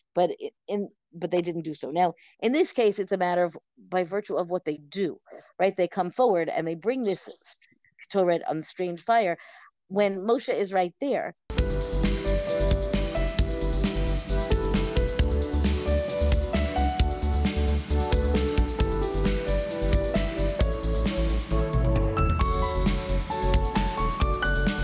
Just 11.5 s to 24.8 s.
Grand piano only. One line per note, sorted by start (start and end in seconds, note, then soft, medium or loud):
11.57 12.21 B4 medium
12.24 12.46 D5 medium
12.47 13.18 D5 medium
13.15 14.55 E5 loud
14.50 14.97 A4 medium
14.95 15.82 B4 loud
15.86 16.07 D5 loud
16.08 16.55 D5 loud
16.53 16.77 E5 loud
16.76 18.16 F#5 loud
18.11 18.35 B4 medium
18.34 18.77 A4 medium
18.79 19.03 A4 medium
19.01 19.25 G4 medium
19.24 19.48 B4 medium
19.46 19.89 D5 loud
19.91 20.15 D5 medium
20.14 20.38 E5 medium
20.37 20.61 D5 medium
20.59 21.91 C#5 medium
22.17 22.41 E6 loud
22.39 22.63 C#6 loud
22.62 23.05 B5 medium
23.30 23.73 A5 medium
23.75 23.97 A5 medium
23.97 24.21 C#6 medium
24.20 24.44 D6 loud
24.42 24.83 F#6 loud